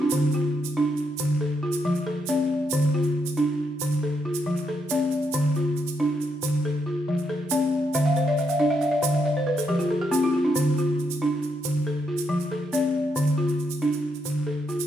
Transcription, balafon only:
Already playing: C4
0.02 D4
0.12 D3
0.34 F4
0.77 D4
1.20 D3
1.41 A4
1.63 F4
1.85 F3
2.07 A4
2.29 C4 D5
2.73 D3
2.94 F4
3.37 D4
3.82 D3
4.03 A4
4.25 F4
4.46 F3
4.68 A4
4.91 C4 D5
5.34 D3
5.56 F4
6.00 D4
6.43 D3
6.65 A4
6.86 F4
7.08 F3
7.29 A4
7.51 C4 D5
7.94 D3 E5
8.06 F5
8.17 C5
8.28 D5
8.39 E5
8.49 F5
8.59 D4 D5
8.70 E5
8.81 F5
8.91 D5
9.02 D3 F5
9.14 E5
9.25 D5
9.37 C5
9.47 B4
9.58 A4
9.68 F3 G4
9.79 F4
9.90 A4
10.02 G4
10.11 C4 F4
10.23 E4
10.33 F4
10.45 D4
10.56 D3
10.78 F4
11.22 D4
11.65 D3
11.87 A4
12.08 F4
12.29 F3
12.52 A4
12.73 C4 D5
13.16 D3
13.38 F4
13.82 D4
14.25 D3
14.47 A4
14.69 F4

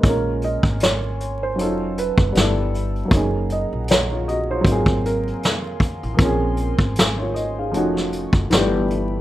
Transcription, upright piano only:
Already playing: G#3
0.01 A#3 C#4
0.06 F4 A#4
1.55 F#3 C#4 D#4
1.60 F4 A4
2.32 G3 B3 D4 E4
2.38 A4
3.05 F#3 A#3
3.11 C#4 D#4
3.16 G#4
4.12 F4 C#5
4.28 F#4 D#5
4.51 F4 C#5
4.61 F#3 A#3
4.67 C4 F4
4.72 G#4
6.14 F3 A#3
6.19 C4 C#4
6.25 G#4
7.18 F4 C#5
7.34 D#5
7.59 G#4 F5
7.71 F3 A3 C#4
7.75 D#4 F#4
8.50 E3 A3 B3
8.54 D4 G4

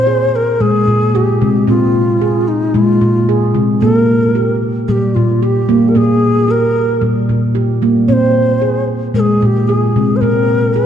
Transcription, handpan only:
Already playing: A#2
0.07 G#4
0.60 A#2 G#3
0.88 A#2
1.15 G#4
1.41 C3 G#3
1.67 A#2 C4
2.21 G#4
2.74 A#2 G#3
3.01 A#2
3.29 G#4
3.55 C3 G#3
3.82 A#2 A#3
4.35 G4
4.88 A#2 G3
5.16 A#2
5.43 G4
5.69 G3 A#3
5.95 A#2 A#3
6.48 G4
7.01 A#2 G3
7.29 A#2
7.55 G4
7.82 G3 A#3
8.08 A#2 C4
8.62 G#4
9.14 A#2 G#3
9.42 A#2
9.69 G#4
9.96 C3 G#3
10.21 A#2 C4
10.76 G#4

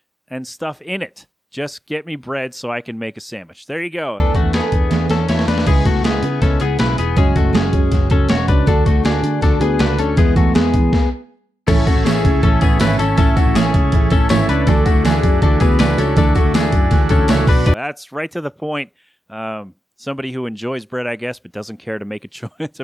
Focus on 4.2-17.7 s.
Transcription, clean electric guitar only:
Already playing: D4 A4
4.35 A3 F#4
4.54 B3 G#4
5.11 C#4 A4
5.29 E4 C#5
5.48 D4 B4
5.67 B3 G#4
5.86 A3 F#4
6.05 B3 G#4
6.42 C#4 A4
6.61 B3 G#4
6.79 E4 B4
6.99 B3 G#4
7.18 C#4 G#4
7.36 A3 F#4
7.55 C#4 G#4
8.11 C#4 A4
8.30 F#4 C#5
8.48 D4 B4
8.68 D4 A4
8.86 A3 F#4
9.05 D4 G#4
9.43 D4 A4
9.61 B3 G#4
9.80 D4 B4
9.99 C#4 A4
10.18 B3 G#4
10.37 A3 F#4
10.55 B3 G#4
11.68 C#4 A4
11.87 A3 F#4
12.05 C#4 G#4
12.43 C#4 A4
12.62 B3 G#4
12.81 E4 B4
12.99 C#4 A4
13.18 C#4 A4
13.37 A3 F#4
13.56 C#4 G#4
14.12 C#4 A4
14.30 E4 C#5
14.49 D4 B4
14.68 D4 A4
14.86 A3 F#4
15.05 D4 G#4
15.42 D4 A4
15.61 B3 G#4
15.79 D4 B4
15.98 C#4 A4
16.18 D4 A4
16.36 A3 F#4
16.55 D4 G#4
17.11 C#4 A4
17.30 E4 C#5
17.48 D4 B4
17.67 D4 B4

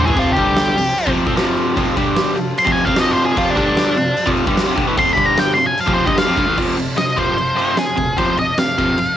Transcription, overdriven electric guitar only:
0.06 A2 E3
0.16 F2 C3 F3
0.37 G2 D3 G3
0.76 F2 C3
1.06 F2 C3 F3
1.26 F3 C4
1.35 F2 C3 F3
1.76 F2 C3 F3
1.97 G2 D3 G3
2.36 F2 C3
2.65 F2 C3 F3
2.85 F3 C4
2.95 F2 C3 F3
3.36 F2 C3 F3
3.56 G2 D3 G3
3.97 F2 C3
4.26 F2 C3 F3
4.47 G2 D3 G3
4.67 F2 C3
4.75 G2 D3
4.87 A2 E3
4.96 F2 C3 F3
5.16 G2 D3 G3
5.57 F2 C3
5.86 F2 C3 F3
6.05 G2 D3 G3
6.27 F2 C3
6.37 G2 D3
6.47 A2 E3
6.57 F2 C3 F3
6.77 F2 C3
6.96 F2 C3
7.17 F2 C3 F3
7.36 F2 C3
7.56 F2 C3 F3
7.76 F2 C3
7.96 F2 C3
8.17 F2 C3 F3
8.37 F2 C3
8.58 F2 C3
8.78 F2 C3 F3
8.99 F2 C3

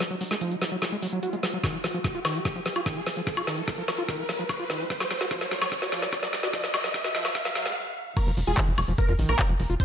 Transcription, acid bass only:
0.00 F#3
0.11 F#3
0.21 F#3
0.31 G#3
0.41 F3
0.51 F#3
0.62 F#3
0.72 F#3
0.82 F#3
0.92 G#3
1.02 F#3
1.13 F#3
1.23 F#4
1.33 G#3
1.43 F#3
1.53 F#3
1.64 D#3
1.74 F3
1.84 F3
1.94 F3
2.04 F3
2.15 F4
2.25 D#3
2.35 F3
2.45 F3
2.56 F3
2.66 F3
2.76 F4
2.86 D#3
2.96 F3
3.07 F3
3.17 F3
3.27 F3
3.37 F4
3.47 D#3
3.58 F3
3.68 F3
3.78 F3
3.88 F3
3.98 F4
4.09 D#3
4.19 F3
4.29 F3
4.39 F3
4.49 F3
4.60 F4
4.70 D#3
4.80 F3
4.90 F#3
5.00 F#3
5.11 F#3
5.21 F#4
5.31 F3
5.41 F#3
5.51 F#3
5.62 F#3
5.72 F#3
5.82 F#4
5.92 F3
6.02 F#3
6.13 F#3
6.23 F#3
6.33 F#3
6.43 F#4
6.53 F3
6.64 F#3
6.74 F#3
6.84 F#3
6.94 F#3
7.04 F#4
7.15 F3
7.25 F#3
7.35 F#3
7.45 F#3
7.56 F#3
7.66 G#3
8.17 F3
8.27 F3
8.37 F3
8.47 F4
8.58 D#3
8.68 F3
8.78 F3
8.88 F3
8.98 F3
9.09 F4
9.19 D#3
9.29 F3
9.39 F3
9.49 F3
9.60 F3
9.70 F4
9.80 D#3

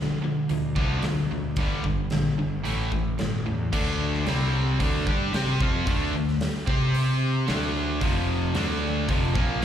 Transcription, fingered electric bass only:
Already playing: D3
0.50 D2
0.76 C2
1.05 D2
1.32 D2
1.57 G1
1.84 G1
2.14 A#1
2.40 G1
2.66 A1
2.92 A1
3.21 G1
3.48 E2
3.73 D2
4.27 C2
4.80 D2
5.07 G2
5.35 C3
5.61 F2
5.87 D2
6.14 D2
6.67 C3
7.49 D2
8.02 F1
8.56 D2
9.09 F1
9.35 A#1

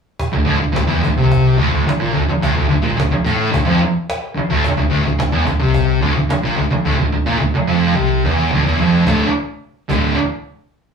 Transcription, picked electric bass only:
0.34 D1
0.47 D1
0.62 D1
0.75 D1
0.89 E1
1.04 D1
1.18 C2
1.59 D1
1.72 D1
1.88 muted picked electric bass stroke
2.02 A#1
2.15 D1
2.43 D1
2.57 D1
2.71 D1
2.84 A#1
2.99 D1
3.14 muted picked electric bass stroke
3.26 A1
3.54 D1
3.68 F1
4.37 muted picked electric bass stroke
4.50 D1
4.77 D1
4.91 D1
5.05 D1
5.19 D1
5.32 E1
5.47 D1
5.60 C2
6.02 D1
6.15 D1
6.29 muted picked electric bass stroke
6.43 A#1
6.56 D1
6.84 D1
6.99 D1
7.12 D1
7.26 A#1
7.40 D1
7.54 muted picked electric bass stroke
7.68 F1
7.96 C2
8.24 E1
8.52 D1
8.65 E1
8.79 F1
9.06 D1
9.90 D1

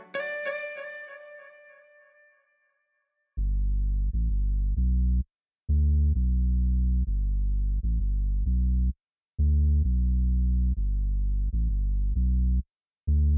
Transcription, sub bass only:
3.37 G1
4.13 A1
4.30 G1
4.77 B1
5.69 D2
6.15 B1
7.07 G1
7.83 A1
8.00 G1
8.46 B1
9.39 D2
9.84 B1
10.77 G1
11.53 A1
11.69 G1
12.15 B1
13.07 D2

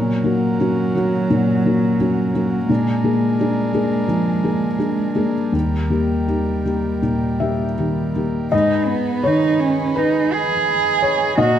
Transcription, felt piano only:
Already playing: A#2
0.24 A#3 F#4
0.60 C#4 F#4
0.95 A#3 F#4
1.30 A#2
1.66 A#3 F#4
2.00 C#4 F#4
2.35 A#3 F#4
2.69 A#2
3.04 A#3 G#4
3.40 D4 G#4
3.74 A#3 G#4
4.08 F3
4.44 A#3 G#4
4.78 D4 G#4
5.15 A#3 G#4
5.52 D#2
5.90 A#3 G4
6.28 D#4 G4
6.65 A#3 G4
7.02 A#2
7.40 A#3 G4 E5
7.78 D#3 G4
8.16 A#3 G4
8.52 G#2 D#5
9.23 D#3 C#5
9.96 B4
11.02 C#5
11.38 A#2 D#5

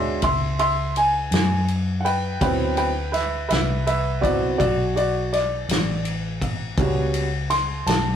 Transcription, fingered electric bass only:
Already playing: D2
0.23 C#2
1.31 F#2
2.41 D2
3.51 C2
4.60 B1
5.69 A1
6.78 C#2
7.86 B1

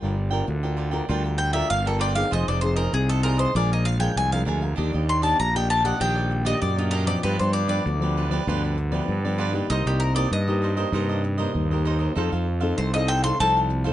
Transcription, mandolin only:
1.38 G5
1.53 E5
1.70 F5
1.87 A4
2.01 D5
2.15 F5
2.33 D#5
2.48 D5
2.61 C5
2.77 A#4
2.94 G#4
3.09 A4
3.23 A#4
3.39 C5
3.56 D5
3.73 D#5
3.85 F5
4.00 G5
4.17 G#5
4.32 F5
5.09 C6
5.23 A5
5.40 A#5
5.56 G5
5.70 A5
5.85 F#5
6.01 G5
6.46 D#5
6.62 D5
6.79 F4
6.91 A#4
7.07 D5
7.23 B4
7.39 C5
7.53 D5
7.69 D5
9.70 D#5
9.87 G4
10.00 A#4
10.16 D5
10.33 D#5
12.78 C5
12.94 D#5
13.08 G5
13.24 C6
13.40 A5

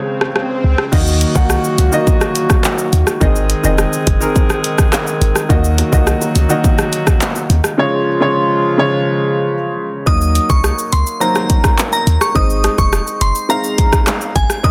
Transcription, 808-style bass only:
0.64 C#2
0.93 D#2
1.36 C2
1.78 C#2
2.93 D#2
3.21 G#1
3.64 F1
4.07 F#1
5.21 G#1
5.50 D#2
5.93 C2
6.36 C#2
7.50 D#2
10.07 D#2
10.50 C2
10.93 C#2
12.07 D#2
12.35 G#1
12.78 F1
13.21 F#1
14.36 G#1
14.64 D#2

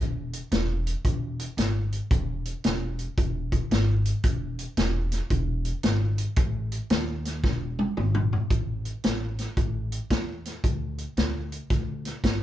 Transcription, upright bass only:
0.00 E1
0.52 E1
1.05 E1
1.57 G#1
2.11 E1
2.65 E1
3.18 E1
3.71 G#1
4.24 E1
4.77 E1
5.30 E1
5.84 G#1
6.37 A1
6.90 D#2
7.44 E1
7.97 G#1
8.50 A1
9.04 A1
9.57 A1
10.10 E2
10.64 D2
11.17 D2
11.71 D2
12.24 G#1

